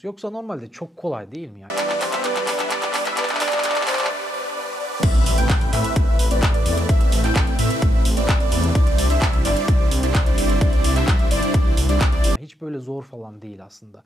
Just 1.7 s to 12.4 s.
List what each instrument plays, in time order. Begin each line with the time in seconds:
Already playing: analog synth pad E2 E3 G4 B4, soft synth lead D5, riser
1.77 supersaw synth G3 B3 D4 B4 D5, analog synth lead D5, clap, closed hi-hat
1.89 clap
2.01 soft synth lead C5, clap, open hi-hat
2.12 supersaw synth G3 B3 D4 B4 E5, analog synth lead E5, clap, closed hi-hat
2.24 supersaw synth G3 B3 D4 B4 D5, soft synth lead B4, analog synth lead D5, clap, closed hi-hat
2.36 clap, closed hi-hat
2.47 soft synth lead B4, clap, open hi-hat
2.59 supersaw synth G3 B3 D4 B4 E5, analog synth lead E5, clap, closed hi-hat
2.70 supersaw synth G3 B3 D4 B4 D5, analog synth lead D5, clap, closed hi-hat
2.82 clap, closed hi-hat
2.94 clap, open hi-hat
3.05 supersaw synth G3 B3 D4 B4 E5, analog synth lead E5, clap, closed hi-hat
3.17 supersaw synth G3 B3 D4 B4 D5, soft synth lead B4, analog synth lead D5, clap, closed hi-hat
3.23 clap
3.29 clap, closed hi-hat
3.33 soft synth lead E5, clap
3.40 supersaw synth G3 B3 D4 B4 D5, analog synth lead D5, soft synth lead D5, clap, open hi-hat
3.46 clap
3.52 clap, closed hi-hat
3.58 clap
3.63 supersaw synth G3 B3 D4 B4 D5, analog synth lead D5, clap, closed hi-hat
3.69 clap
3.75 clap, closed hi-hat
3.81 clap
3.87 supersaw synth G3 B3 D4 B4 D5, soft synth lead C5, analog synth lead D5, clap, open hi-hat
3.93 clap
3.98 clap, closed hi-hat
4.04 clap
4.10 supersaw synth G3 B3 D4 B4 D5
4.33 supersaw synth G3 B3 D4 B4 D5
4.56 supersaw synth G3 B3 D4 B4 D5
4.80 supersaw synth G3 B3 D4 B4 D5
5.03 detuned saw bass A1, analog synth pad C3 A3 B4, supersaw synth A3 C4 E4 B4 E5, analog synth lead E5, kick, closed hi-hat, crash, impact
5.15 closed hi-hat
5.26 detuned saw bass A1, open hi-hat
5.38 supersaw synth A3 C4 E4 B4 G5, analog synth lead G5, closed hi-hat
5.50 detuned saw bass A1, kick, clap, closed hi-hat
5.61 detuned saw bass A1, closed hi-hat
5.73 detuned saw bass A2, supersaw synth A3 C4 E4 B4 E5, analog synth lead E5, clap, open hi-hat
5.84 closed hi-hat
5.96 detuned saw bass A1, kick, closed hi-hat
6.19 detuned saw bass A1, open hi-hat
6.31 detuned saw bass A1, supersaw synth A3 C4 E4 B4 D5, analog synth lead D5, closed hi-hat
6.43 detuned saw bass A1, kick, clap, closed hi-hat
6.54 supersaw synth A3 C4 E4 B4 D5, analog synth lead D5, closed hi-hat
6.66 detuned saw bass E2, open hi-hat
6.78 closed hi-hat
6.89 detuned saw bass A1, supersaw synth A3 C4 E4 B4 E5, analog synth pad C4, analog synth lead E5, kick, closed hi-hat
7.01 closed hi-hat
7.12 detuned saw bass A1, open hi-hat
7.24 supersaw synth A3 C4 E4 B4 G5, analog synth lead G5, clap, closed hi-hat
7.36 detuned saw bass A1, kick, clap, closed hi-hat
7.47 detuned saw bass A1, closed hi-hat
7.59 detuned saw bass A2, supersaw synth A3 C4 E4 B4 E5, analog synth lead E5, open hi-hat
7.70 closed hi-hat
7.82 detuned saw bass A1, kick, closed hi-hat
8.05 detuned saw bass A1, open hi-hat
8.17 detuned saw bass A1, supersaw synth A3 C4 E4 B4 D5, analog synth lead D5, closed hi-hat
8.29 detuned saw bass A1, kick, clap, closed hi-hat
8.40 supersaw synth A3 C4 E4 B4 D5, analog synth lead D5, closed hi-hat
8.52 detuned saw bass E2, open hi-hat
8.64 closed hi-hat
8.75 detuned saw bass C2, supersaw synth G3 D4 E4 C5 D5, analog synth pad D4 E4, analog synth lead D5, kick, closed hi-hat
8.87 closed hi-hat
8.98 detuned saw bass C2, open hi-hat
9.10 supersaw synth G3 D4 E4 C5 E5, analog synth lead E5, closed hi-hat
9.22 detuned saw bass C2, kick, clap, closed hi-hat
9.33 detuned saw bass C2, closed hi-hat
9.45 detuned saw bass G1, supersaw synth G3 D4 E4 C5 D5, analog synth lead D5, clap, open hi-hat
9.57 closed hi-hat
9.68 detuned saw bass C2, kick, closed hi-hat
9.91 detuned saw bass C2, open hi-hat
10.03 detuned saw bass C2, supersaw synth G3 D4 E4 C5 D5, analog synth lead D5, closed hi-hat
10.15 detuned saw bass C2, kick, clap, closed hi-hat
10.26 supersaw synth G3 D4 E4 C5 D5, analog synth lead D5, closed hi-hat
10.38 detuned saw bass G1, open hi-hat
10.50 closed hi-hat
10.61 detuned saw bass C2, supersaw synth G3 D4 E4 C5 D5, analog synth lead D5, kick, closed hi-hat
10.73 closed hi-hat
10.84 detuned saw bass C2, open hi-hat
10.96 supersaw synth G3 D4 E4 C5 E5, analog synth lead E5, clap, closed hi-hat
11.08 detuned saw bass C2, kick, clap, closed hi-hat
11.19 detuned saw bass C2, closed hi-hat
11.31 detuned saw bass G1, supersaw synth G3 D4 E4 C5 D5, analog synth lead D5, open hi-hat
11.43 closed hi-hat
11.54 detuned saw bass C2, kick, closed hi-hat
11.77 detuned saw bass C2, open hi-hat
11.89 detuned saw bass C2, supersaw synth G3 D4 E4 C5 D5, analog synth lead D5, closed hi-hat
12.01 detuned saw bass C2, kick, clap, closed hi-hat
12.12 supersaw synth G3 D4 E4 C5 D5, analog synth lead D5, closed hi-hat
12.24 detuned saw bass G1, open hi-hat